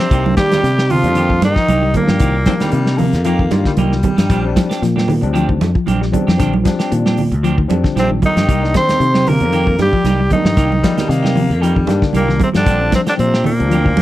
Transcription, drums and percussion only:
0.11 kick, closed hi-hat
0.26 high conga
0.37 kick, snare, closed hi-hat, high conga
0.52 snare, closed hi-hat, low conga
0.64 snare, closed hi-hat
0.79 snare
0.90 open hi-hat, low conga
1.04 closed hi-hat
1.15 closed hi-hat
1.30 kick
1.42 snare, closed hi-hat, high conga
1.56 kick, snare
1.68 closed hi-hat, high conga
1.94 kick, closed hi-hat, high conga, low conga
2.08 snare
2.20 kick, closed hi-hat
2.46 kick, snare, closed hi-hat, high conga
2.60 snare, closed hi-hat, low conga
2.72 closed hi-hat
2.86 snare
2.98 open hi-hat, low conga
3.13 snare, closed hi-hat
3.24 closed hi-hat
3.39 kick
3.51 snare, closed hi-hat, high conga
3.65 kick, snare
3.77 closed hi-hat, high conga
3.92 snare
4.03 kick, closed hi-hat, high conga, low conga
4.18 snare, closed hi-hat
4.30 kick, closed hi-hat
4.56 kick, snare, closed hi-hat, high conga
4.71 snare, closed hi-hat
4.83 snare, closed hi-hat
4.96 snare, high conga
5.08 open hi-hat, low conga
5.23 closed hi-hat
5.35 closed hi-hat
5.49 kick
5.61 snare, closed hi-hat, high conga
5.75 kick
5.87 closed hi-hat, high conga
6.02 snare
6.13 kick, closed hi-hat, high conga, low conga
6.28 snare, high conga
6.40 kick, snare, closed hi-hat
6.53 high conga
6.65 kick, snare, closed hi-hat, high conga
6.80 snare, closed hi-hat
6.92 closed hi-hat
7.06 snare, high conga
7.17 open hi-hat, low conga
7.32 closed hi-hat
7.44 closed hi-hat
7.58 kick
7.70 closed hi-hat, high conga
7.84 kick, snare
7.97 snare, closed hi-hat, high conga
8.22 kick, closed hi-hat, high conga, low conga
8.37 snare, closed hi-hat, high conga
8.49 kick, closed hi-hat
8.64 snare
8.74 kick, snare, closed hi-hat, high conga
8.89 snare, closed hi-hat, low conga
9.01 closed hi-hat
9.15 snare, high conga
9.27 open hi-hat, low conga
9.40 closed hi-hat
9.53 closed hi-hat
9.67 kick
9.79 snare, closed hi-hat, high conga
9.93 kick
10.05 snare, closed hi-hat, high conga
10.30 kick, closed hi-hat, high conga, low conga
10.45 snare, high conga
10.57 kick, snare, closed hi-hat
10.72 high conga
10.84 kick, snare, closed hi-hat, high conga
10.97 snare, closed hi-hat, low conga
11.11 snare, closed hi-hat
11.24 snare, high conga
11.36 open hi-hat, low conga
11.51 closed hi-hat
11.63 closed hi-hat
11.76 kick
11.87 snare, closed hi-hat, high conga
12.02 kick, snare
12.13 closed hi-hat, high conga
12.29 snare
12.40 kick, closed hi-hat, high conga, low conga
12.54 snare, closed hi-hat
12.66 kick, closed hi-hat
12.92 kick, snare, closed hi-hat, high conga
13.07 snare, closed hi-hat
13.19 closed hi-hat
13.34 snare
13.44 open hi-hat, low conga
13.60 closed hi-hat
13.71 closed hi-hat
13.86 kick
13.97 high conga

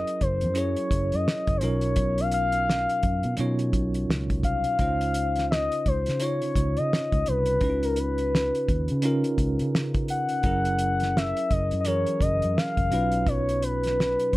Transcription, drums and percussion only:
0.07 closed hi-hat
0.21 kick, closed hi-hat
0.41 closed hi-hat
0.55 closed hi-hat
0.76 closed hi-hat
0.91 kick, closed hi-hat
1.12 closed hi-hat
1.28 snare
1.47 kick, closed hi-hat
1.61 closed hi-hat
1.81 closed hi-hat
1.96 kick, closed hi-hat
2.18 closed hi-hat
2.31 closed hi-hat
2.52 closed hi-hat
2.70 snare
2.89 closed hi-hat
3.03 kick, closed hi-hat
3.23 closed hi-hat
3.37 closed hi-hat
3.59 closed hi-hat
3.73 kick, closed hi-hat
3.94 closed hi-hat
4.10 snare
4.30 kick, closed hi-hat
4.43 kick, closed hi-hat
4.64 closed hi-hat
4.79 kick, closed hi-hat
5.01 closed hi-hat
5.14 closed hi-hat
5.36 snare, closed hi-hat
5.52 snare
5.72 closed hi-hat
5.86 kick, closed hi-hat
6.06 snare, closed hi-hat
6.20 closed hi-hat
6.42 closed hi-hat
6.55 kick, closed hi-hat
6.77 closed hi-hat
6.93 snare
7.12 kick, closed hi-hat
7.26 closed hi-hat
7.46 closed hi-hat
7.61 kick, closed hi-hat
7.83 closed hi-hat
7.96 closed hi-hat
8.18 closed hi-hat
8.35 snare
8.55 closed hi-hat
8.68 kick, closed hi-hat
8.88 closed hi-hat
9.02 closed hi-hat
9.24 closed hi-hat
9.38 kick, closed hi-hat
9.59 closed hi-hat
9.75 snare
9.94 kick, closed hi-hat
10.08 closed hi-hat
10.29 closed hi-hat
10.43 kick, closed hi-hat
10.65 closed hi-hat
10.79 closed hi-hat
11.00 snare, closed hi-hat
11.17 snare
11.37 closed hi-hat
11.51 kick, closed hi-hat
11.71 closed hi-hat
11.85 closed hi-hat
12.06 closed hi-hat
12.21 kick, closed hi-hat
12.42 closed hi-hat
12.58 snare
12.77 kick, closed hi-hat
12.92 closed hi-hat
13.12 closed hi-hat
13.27 kick, closed hi-hat
13.49 closed hi-hat
13.62 closed hi-hat
13.83 snare, closed hi-hat
14.00 snare
14.19 closed hi-hat
14.33 kick, closed hi-hat

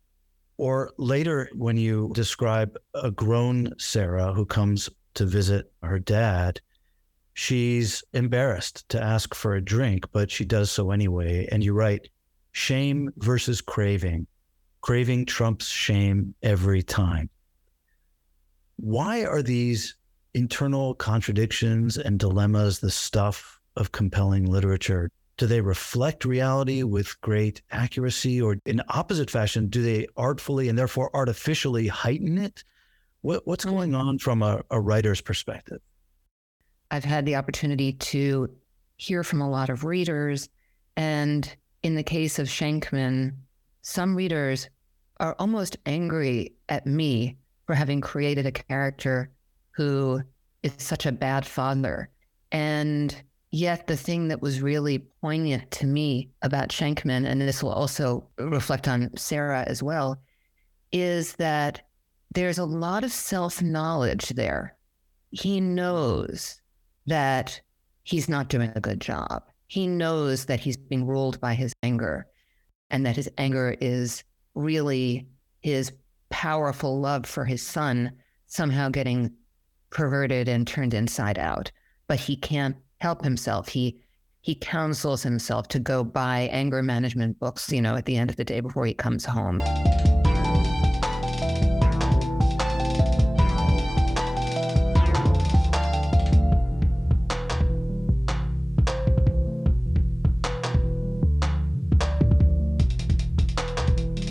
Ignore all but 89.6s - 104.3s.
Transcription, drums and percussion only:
89.66 closed hi-hat
89.76 closed hi-hat
89.85 kick, closed hi-hat
89.92 closed hi-hat
89.99 closed hi-hat
90.05 kick, closed hi-hat
90.25 kick, closed hi-hat
90.35 closed hi-hat
90.44 closed hi-hat
90.55 kick, closed hi-hat
90.65 closed hi-hat
90.83 kick, closed hi-hat
90.94 closed hi-hat
91.03 clap, closed hi-hat
91.13 closed hi-hat
91.23 closed hi-hat
91.28 closed hi-hat
91.33 closed hi-hat
91.38 closed hi-hat
91.42 closed hi-hat
91.49 closed hi-hat
91.56 closed hi-hat
91.62 kick, closed hi-hat
91.82 kick, closed hi-hat
91.92 closed hi-hat
92.01 clap, closed hi-hat
92.12 kick, closed hi-hat
92.21 closed hi-hat
92.40 kick, open hi-hat
92.51 closed hi-hat
92.60 clap, closed hi-hat
92.70 closed hi-hat
92.80 closed hi-hat
92.85 closed hi-hat
92.90 closed hi-hat
92.95 closed hi-hat
92.99 kick, closed hi-hat
93.06 closed hi-hat
93.12 closed hi-hat
93.19 kick, closed hi-hat
93.38 kick, closed hi-hat
93.49 closed hi-hat
93.58 closed hi-hat
93.68 kick, closed hi-hat
93.78 closed hi-hat
93.97 kick, closed hi-hat
94.08 closed hi-hat
94.17 clap, closed hi-hat
94.27 closed hi-hat
94.37 closed hi-hat
94.42 closed hi-hat
94.47 closed hi-hat
94.52 closed hi-hat
94.56 closed hi-hat
94.63 closed hi-hat
94.69 closed hi-hat
94.76 kick, closed hi-hat
94.95 kick, closed hi-hat
95.06 closed hi-hat
95.15 clap, closed hi-hat
95.25 kick, closed hi-hat
95.35 closed hi-hat
95.40 closed hi-hat
95.45 closed hi-hat
95.50 closed hi-hat
95.54 kick, open hi-hat
95.64 closed hi-hat
95.74 clap, closed hi-hat
95.84 closed hi-hat
95.93 closed hi-hat
96.03 closed hi-hat
96.13 kick, closed hi-hat
96.19 closed hi-hat
96.26 closed hi-hat
96.33 kick, closed hi-hat
96.52 kick
96.82 kick
97.11 kick
97.31 clap
97.50 clap
97.61 kick
98.29 clap
98.78 kick
98.88 clap
99.07 kick
99.18 kick
99.27 kick
99.66 kick
99.96 kick
100.25 kick
100.44 clap
100.64 clap
100.74 kick
101.42 clap
101.92 kick
102.01 clap
102.21 kick
102.31 kick
102.40 kick
102.80 kick, closed hi-hat
102.90 closed hi-hat
102.99 closed hi-hat
103.10 kick, closed hi-hat
103.19 closed hi-hat
103.38 kick, closed hi-hat
103.49 closed hi-hat
103.58 clap, closed hi-hat
103.68 closed hi-hat
103.78 clap
103.87 kick, closed hi-hat
103.98 closed hi-hat
104.17 closed hi-hat
104.22 closed hi-hat

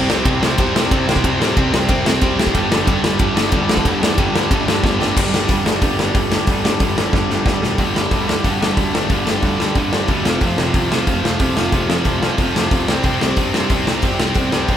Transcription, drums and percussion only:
0.10 snare
0.25 kick, ride
0.43 snare
0.58 kick, ride
0.76 snare
0.91 kick, ride
1.09 snare
1.16 kick
1.24 kick, ride
1.42 snare
1.57 kick, ride
1.74 snare
1.89 kick, ride
2.06 snare
2.21 kick, ride
2.39 snare
2.47 kick
2.55 kick, ride
2.72 snare
2.87 kick, ride
3.04 snare
3.19 kick, ride
3.37 snare
3.52 kick, ride
3.69 snare
3.77 kick
3.85 kick, ride
4.03 snare
4.18 kick, ride
4.36 snare
4.51 kick, ride
4.68 snare
4.84 kick, snare
5.02 snare
5.17 kick, crash
5.34 snare
5.49 kick, open hi-hat
5.66 snare
5.82 kick, open hi-hat
5.99 snare
6.15 kick, open hi-hat
6.32 snare
6.47 kick, open hi-hat
6.65 snare
6.80 kick, open hi-hat
6.98 snare
7.13 kick, snare
7.30 snare
7.46 kick, snare
7.63 snare
7.78 kick, open hi-hat
7.96 snare
8.11 kick, open hi-hat
8.29 snare
8.44 kick, open hi-hat
8.63 snare
8.77 kick, open hi-hat
8.95 snare
9.10 kick, open hi-hat
9.27 snare
9.43 kick, open hi-hat
9.60 snare
9.75 kick, open hi-hat
9.93 snare
10.08 kick, open hi-hat
10.25 snare
10.41 kick, open hi-hat
10.58 snare
10.74 kick, open hi-hat
10.92 snare
11.07 kick, open hi-hat
11.25 snare
11.39 kick, open hi-hat
11.57 snare
11.72 kick, open hi-hat
11.90 snare
12.05 kick, open hi-hat
12.23 snare
12.38 kick, open hi-hat
12.56 snare
12.71 kick, open hi-hat
12.88 snare
13.04 kick, open hi-hat
13.21 snare
13.37 kick, open hi-hat
13.54 snare
13.70 kick, open hi-hat
13.87 snare
14.02 kick, open hi-hat
14.20 snare
14.35 kick, open hi-hat
14.52 snare
14.68 kick, open hi-hat

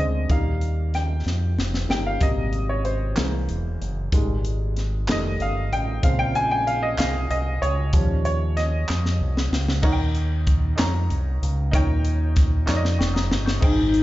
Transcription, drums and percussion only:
0.30 kick, closed hi-hat
0.61 closed hi-hat
0.94 snare, closed hi-hat
1.27 snare
1.59 snare
1.74 snare
1.90 snare
2.21 kick, closed hi-hat
2.53 closed hi-hat
2.85 closed hi-hat
3.16 snare, clap, closed hi-hat
3.49 closed hi-hat
3.82 closed hi-hat
4.12 kick, closed hi-hat
4.45 closed hi-hat
4.77 snare, closed hi-hat
5.08 snare, clap, closed hi-hat
5.40 closed hi-hat
5.73 closed hi-hat
6.03 kick, closed hi-hat
6.35 closed hi-hat
6.68 closed hi-hat
6.98 snare, clap, closed hi-hat
7.31 closed hi-hat
7.63 closed hi-hat
7.93 kick, closed hi-hat
8.25 closed hi-hat
8.57 snare, closed hi-hat
8.88 snare, clap
9.06 snare
9.37 snare
9.53 snare
9.68 snare
9.83 kick, crash
10.15 closed hi-hat
10.47 kick, closed hi-hat
10.78 snare, clap, closed hi-hat
11.10 closed hi-hat
11.43 closed hi-hat
11.73 kick, closed hi-hat
12.05 closed hi-hat
12.36 kick, snare, closed hi-hat
12.68 snare, clap
12.85 snare
13.01 snare
13.16 snare
13.31 snare
13.48 snare
13.62 kick, crash
13.94 closed hi-hat

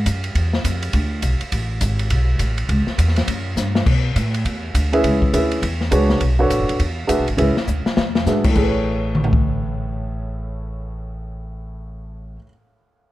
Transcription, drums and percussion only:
0.06 kick, hi-hat pedal, ride
0.24 ride
0.35 kick, ride
0.53 snare
0.65 kick, hi-hat pedal, ride
0.82 ride
0.93 kick, ride
1.22 kick, hi-hat pedal, ride
1.41 ride
1.52 kick, ride
1.81 kick, hi-hat pedal, ride
1.99 ride
2.10 kick, ride
2.39 kick, hi-hat pedal, ride
2.58 ride
2.69 kick, ride
2.87 snare
2.98 kick, hi-hat pedal, ride
3.08 snare
3.16 snare, ride
3.28 kick, ride
3.57 snare, hi-hat pedal
3.75 snare
3.86 kick, crash
4.16 kick, hi-hat pedal, ride
4.34 ride
4.45 kick, ride
4.74 kick, hi-hat pedal, ride
4.93 ride
5.04 kick, ride
5.22 kick
5.33 kick, hi-hat pedal, ride
5.51 ride
5.62 kick, ride
5.81 snare
5.92 kick, hi-hat pedal, ride
6.09 snare
6.21 kick, ride
6.50 kick, hi-hat pedal, ride
6.69 ride
6.80 kick, ride
7.09 kick, hi-hat pedal, ride
7.28 ride
7.38 kick, ride
7.57 snare
7.68 hi-hat pedal
7.86 snare
7.97 snare
8.15 snare
8.26 snare, hi-hat pedal
8.44 kick, crash
8.55 kick, crash
9.15 mid tom
9.24 floor tom
9.33 kick

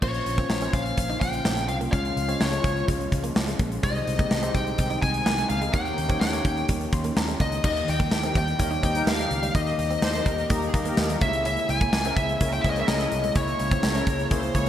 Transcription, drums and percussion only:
0.02 kick, crash
0.14 closed hi-hat
0.26 closed hi-hat
0.38 kick, closed hi-hat
0.50 snare
0.61 closed hi-hat
0.73 kick, closed hi-hat
0.86 closed hi-hat
0.97 kick, closed hi-hat
1.09 closed hi-hat
1.21 kick, closed hi-hat
1.33 closed hi-hat
1.45 snare
1.57 closed hi-hat
1.69 closed hi-hat
1.81 closed hi-hat
1.93 kick, closed hi-hat
2.05 closed hi-hat
2.17 closed hi-hat
2.29 closed hi-hat
2.41 snare
2.53 closed hi-hat
2.64 kick, closed hi-hat
2.77 closed hi-hat
2.88 kick, closed hi-hat
3.01 closed hi-hat
3.12 kick, closed hi-hat
3.24 closed hi-hat
3.36 snare
3.48 closed hi-hat
3.59 kick, closed hi-hat
3.72 closed hi-hat
3.83 kick, closed hi-hat
3.95 closed hi-hat
4.07 closed hi-hat
4.19 kick, closed hi-hat
4.31 snare
4.43 closed hi-hat
4.55 kick, closed hi-hat
4.67 closed hi-hat
4.78 kick, closed hi-hat
4.90 closed hi-hat
5.02 kick, closed hi-hat
5.14 closed hi-hat
5.26 snare
5.38 closed hi-hat
5.50 closed hi-hat
5.62 closed hi-hat
5.73 kick, closed hi-hat
5.86 closed hi-hat
5.98 closed hi-hat
6.09 kick, closed hi-hat
6.21 snare
6.33 closed hi-hat
6.45 kick, closed hi-hat
6.57 closed hi-hat
6.69 kick, closed hi-hat
6.81 closed hi-hat
6.93 kick, closed hi-hat
7.04 closed hi-hat
7.17 snare
7.28 closed hi-hat
7.40 kick, closed hi-hat
7.52 closed hi-hat
7.64 kick, crash
7.76 closed hi-hat
7.88 closed hi-hat
8.00 kick, closed hi-hat
8.11 snare, tambourine
8.23 closed hi-hat
8.35 kick, closed hi-hat
8.48 closed hi-hat
8.59 kick, closed hi-hat
8.71 closed hi-hat
8.83 kick, closed hi-hat
8.95 closed hi-hat
9.07 snare, tambourine
9.19 closed hi-hat
9.31 closed hi-hat
9.43 closed hi-hat
9.55 kick, closed hi-hat
9.67 closed hi-hat
9.79 closed hi-hat
9.90 closed hi-hat
10.02 snare, tambourine
10.14 closed hi-hat
10.26 kick, closed hi-hat
10.38 closed hi-hat
10.50 kick, closed hi-hat
10.62 closed hi-hat
10.74 kick, closed hi-hat
10.85 closed hi-hat
10.97 snare, tambourine
11.10 closed hi-hat
11.21 kick, closed hi-hat
11.33 closed hi-hat
11.45 closed hi-hat
11.57 closed hi-hat
11.69 closed hi-hat
11.81 kick, closed hi-hat
11.93 snare, tambourine
12.05 closed hi-hat
12.17 kick, closed hi-hat
12.29 closed hi-hat
12.41 kick, closed hi-hat
12.53 closed hi-hat
12.64 kick, closed hi-hat
12.76 closed hi-hat
12.88 snare, tambourine
13.00 closed hi-hat
13.12 closed hi-hat
13.24 closed hi-hat
13.35 kick, closed hi-hat
13.48 closed hi-hat
13.59 closed hi-hat
13.71 kick, closed hi-hat
13.83 snare, tambourine
13.95 closed hi-hat
14.07 kick, closed hi-hat
14.19 closed hi-hat
14.31 kick, closed hi-hat
14.43 closed hi-hat
14.55 kick, closed hi-hat

